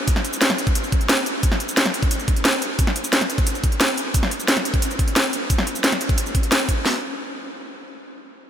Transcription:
0.08 kick, closed hi-hat, shaker
0.16 snare
0.25 closed hi-hat, shaker
0.33 shaker
0.41 snare, closed hi-hat, shaker
0.50 snare, closed hi-hat
0.58 closed hi-hat, shaker
0.67 kick, closed hi-hat
0.75 closed hi-hat, shaker
0.84 shaker
0.92 kick, closed hi-hat
1.01 closed hi-hat
1.09 snare, closed hi-hat, shaker
1.26 closed hi-hat, shaker
1.43 kick, closed hi-hat, shaker
1.52 snare
1.60 closed hi-hat, shaker
1.69 shaker
1.77 snare, closed hi-hat, shaker
1.86 snare, closed hi-hat
1.94 closed hi-hat, shaker
2.02 kick, closed hi-hat
2.11 closed hi-hat, shaker
2.19 shaker
2.28 kick, closed hi-hat
2.36 closed hi-hat
2.45 snare, closed hi-hat, shaker
2.62 closed hi-hat, shaker
2.79 kick, closed hi-hat, shaker
2.87 snare
2.96 closed hi-hat, shaker
3.04 shaker
3.13 snare, closed hi-hat, shaker
3.21 snare, closed hi-hat
3.30 closed hi-hat, shaker
3.38 kick, closed hi-hat
3.47 closed hi-hat, shaker
3.55 shaker
3.64 kick, closed hi-hat
3.72 closed hi-hat
3.81 snare, closed hi-hat, shaker
3.97 closed hi-hat, shaker
4.14 kick, closed hi-hat, shaker
4.23 snare
4.31 closed hi-hat, shaker
4.40 shaker
4.48 snare, closed hi-hat, shaker
4.57 snare, closed hi-hat
4.65 closed hi-hat, shaker
4.74 kick, closed hi-hat
4.82 closed hi-hat, shaker
4.91 shaker
4.99 kick, closed hi-hat
5.08 closed hi-hat
5.16 snare, closed hi-hat, shaker
5.33 closed hi-hat, shaker
5.50 kick, closed hi-hat, shaker
5.58 snare
5.67 closed hi-hat, shaker
5.75 shaker
5.84 snare, closed hi-hat, shaker
5.92 snare, closed hi-hat
6.01 closed hi-hat, shaker
6.09 kick, closed hi-hat
6.18 closed hi-hat, shaker
6.26 shaker
6.35 kick, closed hi-hat
6.43 closed hi-hat
6.52 snare, closed hi-hat, shaker
6.69 kick, closed hi-hat, shaker
6.86 snare

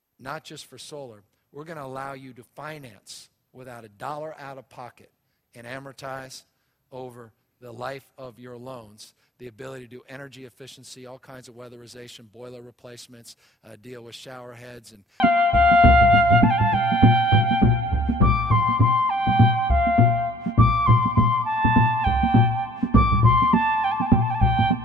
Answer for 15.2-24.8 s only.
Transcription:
15.23 F5, taiko high
15.53 F5, taiko
15.72 taiko high
15.83 taiko, taiko low-mid, taiko mid, taiko high
16.01 taiko low-mid, taiko mid
16.13 taiko low-mid, taiko mid, taiko high
16.30 taiko low-mid, taiko mid, taiko high
16.43 A5, taiko low-mid, taiko mid, taiko high
16.50 G5
16.58 A5, taiko low-mid, taiko mid
16.72 G5, taiko low-mid, taiko mid
16.92 taiko high
17.02 taiko low-mid, taiko mid, taiko high
17.32 taiko low-mid, taiko mid
17.51 taiko high
17.62 taiko, taiko low-mid, taiko mid, taiko high
17.92 taiko
18.09 taiko high
18.20 D6, taiko, taiko low-mid, taiko mid, taiko high
18.50 C6, taiko low-mid, taiko mid
18.68 taiko high
18.79 C6, taiko low-mid, taiko mid, taiko high
19.10 G5
19.27 taiko low-mid, taiko mid, taiko high
19.39 taiko low-mid, taiko mid, taiko high
19.69 F5, taiko
19.87 taiko high
19.98 taiko low-mid, taiko mid, taiko high
20.46 taiko high
20.58 D6, taiko, taiko low-mid, taiko mid, taiko high
20.86 C6, taiko low-mid, taiko mid
21.05 taiko high
21.15 C6, taiko low-mid, taiko mid, taiko high
21.45 A5
21.65 taiko low-mid, taiko mid, taiko high
21.76 taiko low-mid, taiko mid, taiko high
22.04 G5, taiko
22.23 taiko high
22.35 taiko low-mid, taiko mid, taiko high
22.83 taiko high
22.94 D6, taiko, taiko low-mid, taiko mid, taiko high
23.12 taiko low-mid, taiko mid
23.23 C6, taiko low-mid, taiko mid
23.42 taiko high
23.53 A5, taiko high
23.84 G5
23.92 A5
24.00 G5, taiko high
24.07 A5
24.12 G5, taiko low-mid, taiko mid, taiko high
24.22 A5
24.30 G5
24.34 A5
24.41 G5, taiko, taiko low-mid, taiko mid
24.59 taiko low-mid, taiko mid, taiko high
24.71 taiko high

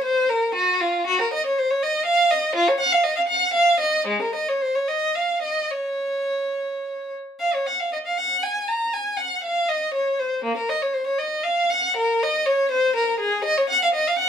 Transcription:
0.04 C5
0.29 A#4
0.55 F#4
0.81 F4
1.07 F#4
1.21 A#4
1.33 D#5
1.46 C#5
1.58 C5
1.70 C#5
1.83 D#5
2.06 F5
2.30 D#5
2.55 F4
2.68 C#5
2.80 F#5
2.92 F5
3.03 D#5
3.16 F5
3.28 F#5
3.53 F5
3.80 D#5
4.07 G#3
4.22 A#4
4.35 D#5
4.49 C#5
4.62 C5
4.75 C#5
4.88 D#5
5.15 F5
5.42 D#5
5.71 C#5
7.40 F5
7.54 C#5
7.66 F#5
7.80 F5
7.93 D#5
8.06 F5
8.18 F#5
8.43 G#5
8.68 A#5
8.93 G#5
9.17 F#5
9.44 F5
9.69 D#5
9.94 C#5
10.19 C5
10.44 A#3
10.57 A#4
10.69 D#5
10.82 C#5
10.93 C5
11.07 C#5
11.18 D#5
11.43 F5
11.70 F#5
11.97 A#4
12.23 D#5
12.46 C#5
12.71 C5
12.96 A#4
13.20 G#4
13.44 D#5
13.58 C#5
13.69 F#5
13.83 F5
13.94 D#5
14.07 F5
14.18 F#5

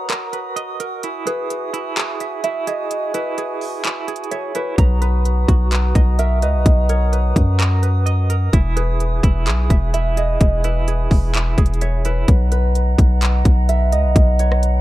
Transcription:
Already playing: F#4 B4 C#5 D#5 F#5 A#5 D#6
0.10 A#4, clap, closed hi-hat
0.33 B4, closed hi-hat
0.56 D#5, closed hi-hat
0.80 A#4, closed hi-hat
1.03 E4 E5 G#5, closed hi-hat
1.27 G#4 B4, closed hi-hat
1.50 closed hi-hat
1.74 E4, closed hi-hat
1.97 G#4, clap, closed hi-hat
2.20 E5, closed hi-hat
2.44 E4 E5, closed hi-hat
2.67 G#4 D#5, closed hi-hat
2.91 closed hi-hat
3.14 E4 B4, closed hi-hat
3.38 G#4, closed hi-hat
3.61 open hi-hat
3.84 E4, clap, closed hi-hat
4.08 G#4, closed hi-hat
4.16 closed hi-hat
4.24 closed hi-hat
4.31 C#5 E5, closed hi-hat
4.55 E4 B4, closed hi-hat
4.78 B1 F#5 A#5 D#6, kick, closed hi-hat
5.02 B4, closed hi-hat
5.25 closed hi-hat
5.48 B1 F#4, kick, closed hi-hat
5.72 B4, clap, closed hi-hat
5.95 B1 D#5, kick, closed hi-hat
6.19 A#4 E5, closed hi-hat
6.42 C#2 B4 D#5, closed hi-hat
6.54 B1
6.66 B1, kick, closed hi-hat
6.89 A#4 C#5, closed hi-hat
7.13 B4, closed hi-hat
7.36 F#2, kick, closed hi-hat
7.59 A#4, clap, closed hi-hat
7.83 B4, closed hi-hat
8.06 D#5, closed hi-hat
8.30 A#4, closed hi-hat
8.53 E1 E4 B4 E5 G#5, kick, closed hi-hat
8.76 G#4 B4, closed hi-hat
9.00 closed hi-hat
9.23 E1 E4, kick, closed hi-hat
9.47 B1 G#4, clap, closed hi-hat
9.70 E1 E5, kick, closed hi-hat
9.94 E4 E5, closed hi-hat
10.17 G#4 D#5, closed hi-hat
10.41 E1, kick, closed hi-hat
10.64 E4 B4, closed hi-hat
10.88 G#4, closed hi-hat
11.11 E1, kick, open hi-hat
11.34 E4, clap, closed hi-hat
11.58 E1 G#4, kick, closed hi-hat
11.66 closed hi-hat
11.74 closed hi-hat
11.81 C#5 E5, closed hi-hat
12.05 E4 B4, closed hi-hat
12.28 B1 B4 D#5 F#5 A#5, kick, closed hi-hat
12.52 B4, closed hi-hat
12.75 closed hi-hat
12.98 B1, kick, closed hi-hat
13.22 clap, closed hi-hat
13.45 B1, kick, closed hi-hat
13.69 E5, closed hi-hat
13.92 C#2 D#5, closed hi-hat
14.04 B1
14.16 B1, kick, closed hi-hat
14.39 C#5, closed hi-hat
14.52 cross-stick
14.63 closed hi-hat

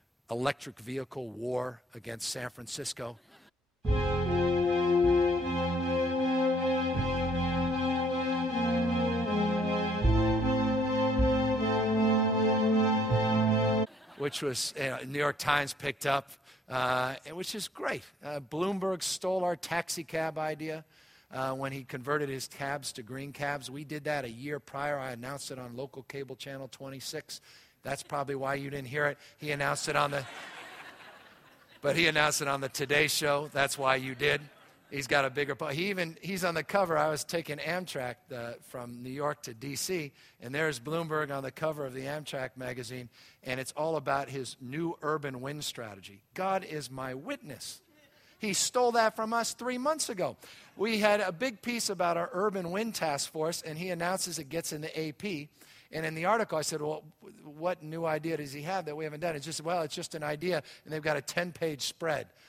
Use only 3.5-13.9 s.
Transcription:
3.87 F1 F2 C4 G#4 C5 G#5, taiko
4.27 C4 F4 C5 G#5
4.65 F2 C4 C5 G#5
5.03 C4 C5 G#5, taiko
5.42 F2 C4 C5 G#5
5.80 C4 C5 G#5
6.19 F2 C4 C5 G#5
6.57 C4 C5 G#5
6.95 F1 F2 C4 C5 G#5
7.34 C4 C5 G#5
7.71 F2 C4 C5 G#5
8.09 C4 C5 G#5
8.49 F2 A#3 C4 C5 G#5
8.88 C4 C5 G#5
9.26 F2 G#3 C4 C5 G#5
9.64 C4 C5 G#5
10.03 A1 A2 C4 E4 C5 A5, taiko
10.42 C4 C5 A5
10.80 A2 C4 C5 A5
11.18 C4 C5 A5, taiko
11.56 A2 A3 C4 C5 A5
11.96 C4 C5 A5
12.33 A2 C4 C5 A5
12.71 C4 C5 A5
13.09 A1 A2 A3 C4 C5 A5
13.47 C4 C5 A5

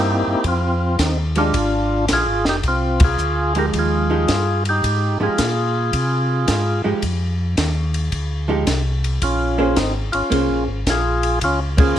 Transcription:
Already playing: G2 A#3 C4 D#4 E4 G4
0.27 G2
0.44 F2 C4 F4, kick, ride
0.99 D#2 C4 D#4, kick, snare, hi-hat pedal, ride
1.35 F3 G#3 D4 D#4 F4 G4, ride
1.54 G#1, kick, ride
2.08 A#1, kick, snare, hi-hat pedal, ride
2.13 F4 G#4
2.27 G#1
2.45 F1 D#4, snare
2.49 G4
2.63 C2, kick, ride
2.68 C4 F4
3.00 kick, ride
3.04 F4 G#4
3.18 D2, hi-hat pedal
3.55 F3 G#3 D#4 G4 A#4, ride
3.73 D#2, kick, ride
3.79 F4 G#4
4.10 F3 G#3 D#4 G4
4.28 G2, kick, snare, hi-hat pedal, ride
4.65 G4, ride
4.70 D#4
4.84 G#2, kick, ride
5.20 G#2 F3 G#3 D#4 F4 G4 G#4
5.38 A#2, kick, snare, hi-hat pedal, ride
5.93 C3, kick, ride
6.48 G#2, kick, snare, hi-hat pedal, ride
6.84 G#2 F3 G#3 D#4 G4
7.02 F2, kick, ride
7.57 D#2, kick, snare, hi-hat pedal, ride
7.94 ride
8.12 D2, kick, ride
8.48 F3 G#3 D#4 G4
8.67 C2, kick, snare, hi-hat pedal, ride
9.04 ride
9.22 A#1 C#4 F4, kick, ride
9.58 A#3 C#4 G#4 C5
9.76 G#1 C4 D#4, kick, snare, hi-hat pedal, ride
10.12 G#1 C#4 F4, ride
10.30 C2 A#3 C#4 G#4 C5, kick, ride
10.50 A#1
10.68 G#1
10.87 A#1 F4 G#4, kick, snare, hi-hat pedal, ride
11.23 ride
11.41 C#2 C#4 F4, kick, ride
11.77 A#3 C#4 F4 G#4 C5, kick, ride

